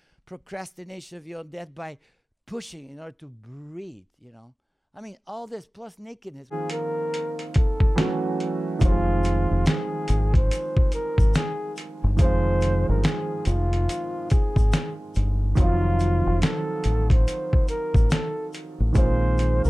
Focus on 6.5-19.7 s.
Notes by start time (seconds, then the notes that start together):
Already playing: D#3 F3 A#3 C4 F4 G#4
6.70 A#4, closed hi-hat
7.14 closed hi-hat
7.39 closed hi-hat
7.54 A4, kick, closed hi-hat
7.80 kick
7.96 E3 F#3 A3 C#4, snare, closed hi-hat
8.00 F#4
8.40 closed hi-hat
8.79 F1 D#3 F3, kick, closed hi-hat, shaker
8.83 G3 C4 F4
8.87 G#3 F4
9.24 closed hi-hat, shaker
9.51 F1
9.66 G#4, snare, closed hi-hat, shaker
10.08 G#1, closed hi-hat, shaker
10.34 C5, kick, closed hi-hat
10.51 closed hi-hat, shaker
10.77 kick
10.92 A#4, closed hi-hat, shaker
11.18 G#1, kick, shaker
11.34 G#4, snare, closed hi-hat, shaker
11.77 closed hi-hat, shaker
12.04 G1
12.17 F1 D#3 F3 C5, kick, closed hi-hat, shaker
12.21 G#3 C4 F4
12.61 closed hi-hat, shaker
12.89 G1 A#4
13.04 G#4, snare, closed hi-hat, shaker
13.45 F1 F4, closed hi-hat, shaker
13.73 closed hi-hat
13.89 closed hi-hat, shaker
14.30 G#4, kick, closed hi-hat, shaker
14.56 G#1, kick, shaker
14.72 snare, closed hi-hat, shaker
15.15 G1, closed hi-hat, shaker
15.55 F1 D#3 F#3 F4, kick, closed hi-hat, shaker
15.59 F3 C4
15.64 F4
16.00 closed hi-hat, shaker
16.26 F1
16.42 A4, snare, closed hi-hat, shaker
16.84 A1, closed hi-hat, shaker
17.10 C5, kick, closed hi-hat
17.28 closed hi-hat, shaker
17.53 kick
17.68 A#4, closed hi-hat, shaker
17.94 A1, kick, shaker
18.10 A4, snare, closed hi-hat, shaker
18.53 closed hi-hat, shaker
18.80 A1
18.93 A#1 D#3 G#3 C5, kick, closed hi-hat, shaker
18.97 A#3 C4
19.01 F4
19.38 closed hi-hat, shaker
19.65 C2 A#4, shaker